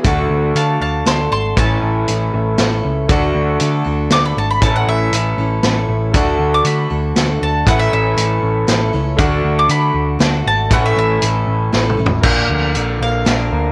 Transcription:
<<
  \new Staff \with { instrumentName = "Mandolin" } { \time 3/4 \key d \major \tempo 4 = 118 r4 <f'' a''>8 <f'' a''>8 <a'' c'''>8 <a'' c'''>8 | a''2 r4 | r2 d'''16 b''16 a''16 b''16 | a''16 fis''16 e''8 e''2 |
r8. d'''16 b''4. a''8 | fis''16 e''16 e''2 r8 | r8. d'''16 b''4. a''8 | fis''16 e''16 e''2 r8 |
r4. f''4. | }
  \new Staff \with { instrumentName = "Grand piano" } { \time 3/4 \key d \major <a' d'' fis''>2. | <a' cis'' e''>4. <a' cis'' e''>4. | <a' d'' fis''>2. | <a' cis'' e''>2. |
<a' d'' fis''>2. | <a' cis'' e''>2. | <a' d'' fis''>2. | <a' cis'' e''>2. |
<bes' d'' f''>2. | }
  \new Staff \with { instrumentName = "Steel-string acoustic guitar" } { \time 3/4 \key d \major <d a d' fis' a'>4 <a d' fis' a'>4 <a d' fis' a'>4 | <a, e a cis' e' a'>4 <a cis' e' a'>4 <a cis' e' a'>4 | <d a d' fis' a'>4 <a d' fis' a'>8 <d' fis' a'>8 <a d' fis' a'>8 <d' fis' a'>8 | <a, e a cis' e' a'>4 <a cis' e' a'>8 <a cis' e' a'>8 <a cis' e' a'>4 |
<d a d' fis' a'>4 <a d' fis' a'>8 <d' fis' a'>8 <a d' fis' a'>4 | <a, e a cis' e' a'>4 <a cis' e' a'>4 <a cis' e' a'>8 <a cis' e' a'>8 | <d a d' fis' a'>4 <a d' fis' a'>4 <a d' fis' a'>4 | <a, e a cis' e' a'>4 <a cis' e' a'>4 <a cis' e' a'>8 <a cis' e' a'>8 |
<bes, f bes d' f' bes'>4 <bes d' f' bes'>4 <bes d' f' bes'>4 | }
  \new Staff \with { instrumentName = "Clean electric guitar" } { \time 3/4 \key d \major <d a d' fis'>2. | <a, e a cis' e'>2. | <d a d' fis'>2. | <a, e a cis' e'>2. |
<d a d' fis'>2. | <a, e a cis' e'>2. | <d a d' fis'>2. | <a, e a cis' e'>2. |
bes,8 d8 d8 bes8 d'8 bes8 | }
  \new Staff \with { instrumentName = "Picked electric bass" } { \clef bass \time 3/4 \key d \major d,8 d,8 d8 d,8 d,8 gis,,8 | a,,8 a,,8 a,,8 a,,8 a,,8 cis,8 | d,8 d,8 d8 d,8 d,8 gis,,8 | a,,8 a,,8 a,,8 a,,8 a,,8 a,,8 |
d,8 d,8 d8 d,8 d,8 d,8 | a,,8 a,,8 a,,8 a,,8 a,,8 cis,8 | d,8 d,8 d8 d,8 d,8 gis,,8 | a,,8 a,,8 a,,8 a,,8 a,,8 a,,8 |
bes,,8 d,8 bes,,8 bes,,8 bes,,8 d,8 | }
  \new DrumStaff \with { instrumentName = "Drums" } \drummode { \time 3/4 <hh bd>4 hh4 <hh sn>4 | <hh bd>4 hh4 <hh sn>4 | <hh bd>4 hh4 <hh sn>4 | <hh bd>4 hh4 <hh sn>4 |
<hh bd>4 hh4 <hh sn>4 | <hh bd>4 hh4 <hh sn>4 | <hh bd>4 hh4 <hh sn>4 | <hh bd>4 hh4 \tuplet 3/2 { sn8 toml8 tomfh8 } |
<cymc bd>4 hh4 <hh sn>4 | }
>>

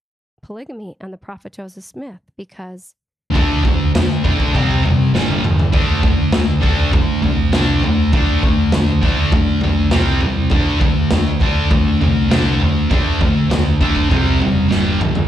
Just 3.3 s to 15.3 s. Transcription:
<<
  \new Staff \with { instrumentName = "Distorted electric guitar" } { \clef bass \time 4/4 \key c \lydian \tempo 4 = 100 <d a d'>8 <d a>8 <d a>8 <d a d'>8 <c g c'>8 <c g>8 <g, d g>8 <g, d>8 | <d a d'>8 <d a>8 <d a>8 <d a d'>8 <d a>8 <d a>8 <d a d'>8 <d a>8 | <d a d'>8 <d a>8 <d a>8 <d a d'>8 <d a>8 <d a>8 <c g c'>8 <c g>8 | <d a d'>8 <d a>8 <d a>8 <d a d'>8 <d a>8 <d a>8 <d a d'>8 <d a>8 |
<d a d'>8 <d a>8 <d a>8 <d a d'>8 <c g c'>8 <c g>8 <g, d g>8 <g, d>8 | }
  \new Staff \with { instrumentName = "Picked electric bass" } { \clef bass \time 4/4 \key c \lydian d,8 d,8 d,8 b,,8 c,8 fis,,8 g,,8 e,8 | d,4 d,4 d,8 c,8 c,8 d,8 | d,8 d,8 d,8 d,8 d8 b,,8 c,8 c,8 | d,4 d,4 d,8 c,8 c,8 d,8 |
d,8 d,8 d,8 b,,8 c,8 fis,,8 g,,8 cis,8 | }
  \new DrumStaff \with { instrumentName = "Drums" } \drummode { \time 4/4 <bd tomfh>8 <bd tomfh>8 <sn tomfh>8 <bd tomfh>16 bd16 <bd tomfh>8 tomfh8 sn16 tommh16 toml16 tomfh16 | <bd tomfh>8 <bd tomfh>8 <sn tomfh>8 <bd tomfh>8 <bd tomfh>8 tomfh8 <sn tomfh>8 tomfh8 | <bd tomfh>8 <bd tomfh>8 <sn tomfh>8 <bd tomfh>8 <bd tomfh>8 tomfh8 <sn tomfh>8 tomfh8 | <bd tomfh>8 <bd tomfh>8 <sn tomfh>8 <bd tomfh>8 <bd tomfh>8 tomfh8 <sn tomfh>8 tomfh8 |
<bd tomfh>8 <bd tomfh>8 <sn tomfh>8 <bd tomfh>16 bd16 <bd tomfh>8 tomfh8 sn8 toml16 tomfh16 | }
>>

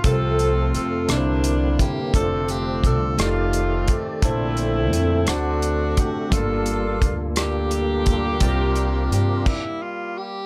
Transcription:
<<
  \new Staff \with { instrumentName = "Saxophone section" } { \time 6/8 \key f \major \tempo 4. = 57 << { a'4 a'8 d'4 g'8 | a'8 g'8 a'8 f'4 r8 | e'4. d'4 g'8 | a'4 r8 g'4.~ |
g'4 g'8 e'8 f'8 g'8 | } \\ { <c' f'>4. <g bes>4. | <c' d'>4. <a c'>4. | <a c'>4. <a fis'>4. | <d' f'>4. <bes d'>4.~ |
<bes d'>4. <g bes>4. | } >> }
  \new Staff \with { instrumentName = "Grand piano" } { \time 6/8 \key f \major <a c' f' bes' c''>4. <bes d' e' bes' c''>4. | <a d' f' c''>4. <a ees' g' d''>4. | <a d' a' c''>4. <a d' c'' fis''>4. | <g a bes f' a'>2. |
<g c' f' bes'>4. r4. | }
  \new Staff \with { instrumentName = "Grand piano" } { \clef bass \time 6/8 \key f \major c4. c4. | r2. | bes,4. d4. | g,4. r4. |
c4. r4. | }
  \new Staff \with { instrumentName = "Tonewheel organ" } { \time 6/8 \key f \major <f a c' a'>4. <d bes c' e'>4. | <d a c' f'>4. <ees g a g' d''>4. | <d a c' a'>4. <f a c' d' a'>4. | <g bes f' a'>2. |
<g c' f' a' bes'>4. r4. | }
  \new Staff \with { instrumentName = "Upright bass" } { \clef bass \time 6/8 \key f \major c,4 f,8 c,4 r8 | f,,4 c,8 f,,4 r8 | bes,,4 f,8 d,4 r8 | g,,4 d,2 |
c,4 g,8 r4. | }
  \new DrumStaff \with { instrumentName = "Drums" } \drummode { \time 6/8 <hh bd>8 hh8 hh8 <hh ss>8 hh8 <hh bd>8 | <hh bd>8 hh8 <hh bd>8 <hh ss>8 hh8 <hh bd>8 | <hh bd>8 hh8 hh8 <hh ss>8 hh8 <hh bd>8 | <hh bd>8 hh8 <hh bd>8 <hh ss>8 hh8 <hh bd>8 |
<hh bd>8 hh8 hh8 <cymc bd>4. | }
>>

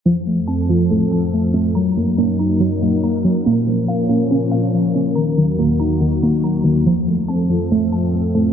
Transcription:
<<
  \new Staff \with { instrumentName = "Synth pluck" } { \time 4/4 \key f \phrygian \tempo 4 = 141 f4 a''8 f8 a8 a''4 a8 | bes''8 ges8 bes8 bes''8 ges8 bes8 bes''8 ges8 | bes4 f''8 bes8 des'8 f''4 des'8 | bes''8 ees8 bes8 bes''8 ees8 bes8 bes''8 ees8 |
f4 a''8 f8 a8 a''4 a8 | }
  \new Staff \with { instrumentName = "Synth keys" } { \time 4/4 \key f \phrygian f8 a8 c'8 f'4 f8 a8 c'8 | ges8 bes8 des'8 ees'4 ges8 bes8 des'8 | bes,8 f8 bes8 des'4 bes,8 f8 bes8 | ees8 ges8 bes8 ees'4 ees8 ges8 bes8 |
f8 a8 c'8 f'4 f8 a8 c'8 | }
  \new Staff \with { instrumentName = "Analog synth pad" } { \clef bass \time 4/4 \key f \phrygian << { a'1 | bes'1~ | bes'1~ | bes'1 |
a'1 | } \\ { <f, f c'>1 | <ges, ges ees'>1 | <bes, f des'>1 | <ees, ees ges'>1 |
<f, f c'>1 | } >> }
>>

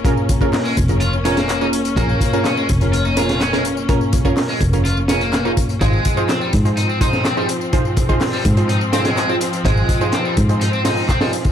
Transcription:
<<
  \new Staff \with { instrumentName = "Synth stab" } { \time 4/4 \key bes \minor \tempo 4 = 125 <des' f' aes' bes'>8. <des' f' aes' bes'>8 r8 <des' f' aes' bes'>16 r8 <des' f' aes' bes'>16 r8 <des' f' aes' bes'>16 r8 | <des' f' aes' bes'>8. <des' f' aes' bes'>8 r8 <des' f' aes' bes'>16 r8 <des' f' aes' bes'>16 r8 <des' f' aes' bes'>16 r8 | <des' f' aes' bes'>8. <des' f' aes' bes'>8 r8 <des' f' aes' bes'>16 r8 <des' f' aes' bes'>16 r8 <des' f' aes' bes'>16 r8 | <ees' f' aes' c''>8. <ees' f' aes' c''>8 r8 <ees' f' aes' c''>16 r8 <ees' f' aes' c''>16 r8 <ees' f' aes' c''>16 r8 |
<ees' f' aes' c''>8. <ees' f' aes' c''>8 r8 <ees' f' aes' c''>16 r8 <ees' f' aes' c''>16 r8 <ees' f' aes' c''>16 r8 | <ees' f' aes' c''>8. <ees' f' aes' c''>8 r8 <ees' f' aes' c''>16 r8 <ees' f' aes' c''>16 r8 <ees' f' aes' c''>16 r8 | }
  \new Staff \with { instrumentName = "Overdriven electric guitar" } { \time 4/4 \key bes \minor r4 r16 aes16 r8 f'16 r16 des'16 bes8 ees'16 r8 | bes4 des'16 aes16 r8 f'16 ees'16 f'8 des'16 aes16 r8 | r4 r16 aes16 r8 f'16 r16 des'16 bes8 ees'16 r8 | aes4 c'16 g16 r8 ees'16 c'16 ees'8 c'16 g16 r8 |
r4 r16 g16 r8 ees'16 r16 c'16 aes8 c'16 r8 | aes4 c'16 g16 r8 ees'16 c'16 ees'8 c'16 g16 r8 | }
  \new Staff \with { instrumentName = "String section" } { \time 4/4 \key bes \minor <bes des'>1~ | <bes des'>1~ | <bes des'>1 | <f c'>1~ |
<f c'>1~ | <f c'>1 | }
  \new Staff \with { instrumentName = "Fingered electric bass" } { \clef bass \time 4/4 \key bes \minor f,,8 r4 f,,2~ f,,8 | bes,,16 r4 r16 f,,2~ f,,8~ | f,,8 r4 f,,2~ f,,16 c,16 | aes,,16 r4 r16 aes,2~ aes,8~ |
aes,8 r4 aes,2~ aes,8 | aes,,16 r4 r16 aes,2~ aes,8 | }
  \new DrumStaff \with { instrumentName = "Drums" } \drummode { \time 4/4 <hh bd tamb>16 tamb16 <hh hho bd tamb>16 <bd tamb>16 <hc hho sn tamb>16 tamb16 <hh hho bd tamb>16 <hh tamb>16 <hh tamb>16 tamb16 <hh hho sn tamb>16 <hh sn tamb>16 <hc hh tamb>16 tamb16 <hh hho tamb>16 <hh tamb>16 | <hh bd tamb>16 tamb16 <hh hho bd tamb>16 tamb16 <hc hh sn tamb>16 tamb16 <hh hho bd tamb>16 <hh tamb>16 <hh tamb>16 tamb16 <hh hho sn tamb>16 <hh sn tamb>16 <hc hh sn tamb>16 <hh sn tamb>16 <hh hho tamb>16 tamb16 | <hh bd tamb>16 tamb16 <hh hho bd tamb>16 <bd tamb>16 <hc hho sn tamb>16 tamb16 <hh hho bd tamb>16 <hh tamb>16 <hh tamb>16 tamb16 <hh hho sn tamb>16 <hh tamb>16 <hc hh sn tamb>16 tamb16 <hh hho bd tamb>16 <hh tamb>16 | <hh bd tamb>16 tamb16 <hh hho bd tamb>16 tamb16 <hc hh sn tamb>16 tamb16 <hh hho bd tamb>16 <hh tamb>16 <hh tamb>16 tamb16 <hh hho bd tamb>16 <sn tamb>16 <hc hh sn tamb>16 tamb16 <hh hho tamb>16 tamb16 |
<hh bd tamb>16 tamb16 <hh hho bd tamb>16 <bd tamb>16 <hc hho sn tamb>16 tamb16 <hh hho bd tamb>16 <hh tamb>16 <hh tamb>16 tamb16 <hh hho sn tamb>16 <hh sn tamb>16 <hc hh tamb>16 tamb16 <hh hho tamb>16 <hh tamb>16 | <hh bd tamb>16 tamb16 <hh hho bd tamb>16 tamb16 <hc hh sn tamb>16 tamb16 <hh hho bd tamb>16 <hh tamb>16 <hh tamb>16 tamb16 <hho sn tamb>16 tamb16 <hc hh bd tamb>16 <hho sn tamb>16 <hho tamb>16 <hh bd tamb>16 | }
>>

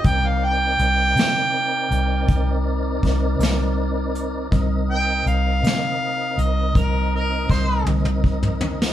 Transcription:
<<
  \new Staff \with { instrumentName = "Harmonica" } { \time 12/8 \key c \minor \tempo 4. = 54 g''16 f''16 g''2. r2 r8 | r8 g''8 f''4. ees''8 bes'8 bes'8 c''8 r4. | }
  \new Staff \with { instrumentName = "Tonewheel organ" } { \time 12/8 \key c \minor <c' ees' bes' d''>1. | <c' ees' bes' ees''>1. | }
  \new Staff \with { instrumentName = "Fingered electric bass" } { \clef bass \time 12/8 \key c \minor c,4 c,8 c4 c,8 c,4 c,8 c,4. | c,4 c,8 c4 c,8 c,4 c,8 c,4. | }
  \new DrumStaff \with { instrumentName = "Drums" } \drummode { \time 12/8 <hh bd>4 hh8 <hh sn>4 hh8 <hh bd>4 <hh bd sn>8 <hh sn>4 hh8 | <hh bd>4 hh8 <hh sn>4 hh8 <hh bd>4 <hh bd sn>8 tommh16 tommh16 bd16 toml16 tomfh16 sn16 | }
>>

